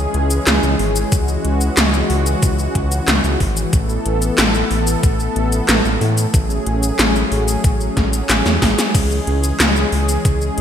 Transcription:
Already playing: E3 G#3 C#4 G#4
0.14 C#2, closed hi-hat
0.30 closed hi-hat, cabasa
0.47 C#2, snare, clap, closed hi-hat, cabasa
0.63 C#2, cabasa
0.79 G#1, open hi-hat
0.96 closed hi-hat, cabasa
1.12 C#2 F#4, kick, closed hi-hat, cabasa
1.28 cabasa
1.45 C#2, closed hi-hat
1.61 closed hi-hat, cabasa
1.77 C#2, snare, clap, closed hi-hat, cabasa
1.94 cabasa
2.10 C#2, open hi-hat
2.26 closed hi-hat, cabasa
2.43 C#2, kick, closed hi-hat, cabasa
2.59 cabasa
2.75 C#2, kick, closed hi-hat
2.92 closed hi-hat, cabasa
3.08 C#2, snare, clap, closed hi-hat, cabasa
3.24 C#2, cabasa
3.40 G#1, kick, open hi-hat
3.57 closed hi-hat, cabasa
3.73 A1 A3 B3 A4, kick, closed hi-hat, cabasa
3.89 cabasa
4.06 A1, closed hi-hat
4.22 closed hi-hat, cabasa
4.38 A1, snare, clap, closed hi-hat, cabasa
4.55 cabasa
4.71 A1, open hi-hat
4.87 closed hi-hat, cabasa
5.03 A1, kick, closed hi-hat, cabasa
5.20 cabasa
5.36 A1, closed hi-hat
5.52 closed hi-hat, cabasa
5.69 A1, snare, clap, closed hi-hat, cabasa
5.85 A1, cabasa
6.01 A2, open hi-hat
6.18 closed hi-hat, cabasa
6.34 A1 F#3 C#4 G#4, kick, closed hi-hat, cabasa
6.50 cabasa
6.66 A1, closed hi-hat
6.83 closed hi-hat, cabasa
6.99 A1, snare, clap, closed hi-hat, cabasa
7.15 cabasa
7.32 A1, open hi-hat
7.48 closed hi-hat, cabasa
7.64 A1, kick, closed hi-hat, cabasa
7.81 cabasa
7.97 A1, kick, snare, closed hi-hat
8.13 closed hi-hat, cabasa
8.29 A1, snare, clap, closed hi-hat, cabasa
8.46 E2, snare, cabasa
8.62 A1, kick, snare, open hi-hat
8.79 snare, closed hi-hat, cabasa
8.95 C#2 E3 G#3 C#4, kick, closed hi-hat, crash, cabasa
9.11 cabasa
9.27 C#2, closed hi-hat
9.44 closed hi-hat, cabasa
9.60 C#2, snare, clap, closed hi-hat, cabasa
9.76 cabasa
9.92 C#2, open hi-hat
10.09 closed hi-hat, cabasa
10.25 C#2, kick, closed hi-hat, cabasa
10.41 cabasa

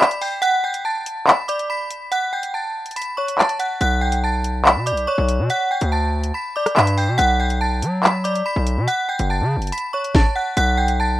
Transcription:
0.00 B5 B6, clap
0.11 closed hi-hat
0.21 G5 G6, open hi-hat
0.42 F#5 F#6, closed hi-hat
0.64 G5 G6
0.74 closed hi-hat
0.85 A5 A6
1.06 closed hi-hat
1.27 B5 B6, clap
1.48 D5 D6, closed hi-hat
1.59 closed hi-hat
1.70 B5 B6
1.91 closed hi-hat
2.12 F#5 F#6, closed hi-hat
2.33 G5 G6
2.43 closed hi-hat
2.54 A5 A6
2.86 closed hi-hat
2.91 closed hi-hat
2.96 B5 B6, closed hi-hat
3.02 closed hi-hat
3.17 C#5 C#6
3.28 closed hi-hat
3.39 A5 A6, clap
3.49 closed hi-hat
3.59 F#5 F#6, closed hi-hat
3.81 B1 F#5 F#6, closed hi-hat
4.01 G5 G6
4.12 closed hi-hat
4.24 A5 A6
4.44 closed hi-hat
4.65 B5 B6, clap
4.76 B2
4.86 D5 D6, closed hi-hat
4.92 B1
4.97 closed hi-hat
5.07 C#5 C#6
5.18 B1
5.29 closed hi-hat
5.39 B2
5.50 F#5 F#6, closed hi-hat
5.71 G5 G6
5.81 D2, closed hi-hat
5.92 A5 A6
6.24 closed hi-hat
6.34 B5 B6
6.56 D5 D6
6.66 cross-stick, closed hi-hat
6.76 G2 B5 B6, clap
6.87 closed hi-hat
6.98 G5 G6, open hi-hat
7.08 B2
7.18 B1 F#5 F#6, closed hi-hat
7.40 G5 G6
7.50 closed hi-hat
7.61 A5 A6
7.82 F#3, closed hi-hat
8.03 B5 B6, clap
8.24 D5 D6, closed hi-hat
8.35 closed hi-hat
8.46 B5 B6
8.56 B1
8.67 closed hi-hat
8.77 B2
8.88 F#5 F#6, closed hi-hat
9.09 G5 G6
9.19 F#1, closed hi-hat
9.30 A5 A6
9.41 C#3
9.56 F#1
9.62 closed hi-hat
9.67 closed hi-hat
9.72 B5 B6, closed hi-hat
9.78 closed hi-hat
9.93 C#5 C#6
10.04 closed hi-hat
10.15 A5 A6, kick, snare
10.36 F#5 F#6
10.57 B1 F#5 F#6, closed hi-hat
10.77 G5 G6
10.88 closed hi-hat
11.00 A5 A6

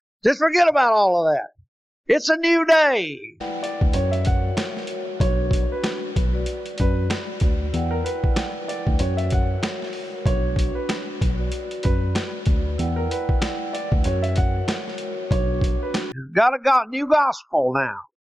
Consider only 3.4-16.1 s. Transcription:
Already playing: E4 B4 D5 F#5 G5
3.63 D5, closed hi-hat
3.81 D2, kick
3.93 F#2 F#4 A#4 C#5, closed hi-hat
4.11 E5, closed hi-hat
4.25 F#5, kick, closed hi-hat
4.57 snare, closed hi-hat
4.77 snare
4.87 F#4 A#4 C#5, closed hi-hat
5.19 B1 D4 F#4 B4 C#5, kick, closed hi-hat
5.51 kick, closed hi-hat
5.72 B4
5.84 snare, closed hi-hat
6.16 B1, kick, closed hi-hat
6.32 F#4 B4 D5
6.46 closed hi-hat
6.66 closed hi-hat
6.78 F#2 B4, kick, closed hi-hat
7.10 snare, closed hi-hat
7.40 D2 F#4 B4 D5, kick, closed hi-hat
7.73 E2 E4 B4 D5 F#5 G5, closed hi-hat
7.91 A#4
8.04 B4, closed hi-hat
8.24 kick
8.34 E4 B4 D5 F#5 G5, snare, closed hi-hat
8.68 D5, closed hi-hat
8.87 D2, kick
8.99 F#2 F#4 A#4 C#5, closed hi-hat
9.17 E5, closed hi-hat
9.30 F#5, kick, closed hi-hat
9.63 snare, closed hi-hat
9.82 snare
9.93 F#4 A#4 C#5, open hi-hat
10.25 B1 D4 F#4 B4 C#5, kick, closed hi-hat
10.56 kick, closed hi-hat
10.75 B4
10.89 snare, closed hi-hat
11.21 B1, kick, closed hi-hat
11.37 F#4 B4 D5
11.52 closed hi-hat
11.71 closed hi-hat
11.83 F#2 B4, kick, closed hi-hat
12.15 snare, closed hi-hat
12.45 D2 F#4 B4 D5, kick, closed hi-hat
12.78 E2 E4 B4 D5 F#5 G5, closed hi-hat
12.96 A#4
13.11 B4, closed hi-hat
13.29 kick
13.39 E4 B4 D5 F#5 G5, snare, closed hi-hat
13.73 D5, closed hi-hat
13.92 D2, kick
14.04 F#2 F#4 A#4 C#5, closed hi-hat
14.22 E5, closed hi-hat
14.36 F#5, kick, closed hi-hat
14.68 snare, closed hi-hat
14.88 snare
14.98 F#4 A#4 C#5, closed hi-hat
15.30 B1 D4 F#4 B4 C#5, kick, closed hi-hat
15.61 kick, closed hi-hat
15.83 B4
15.94 snare, closed hi-hat

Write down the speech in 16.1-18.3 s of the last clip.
Got a got new gospel now.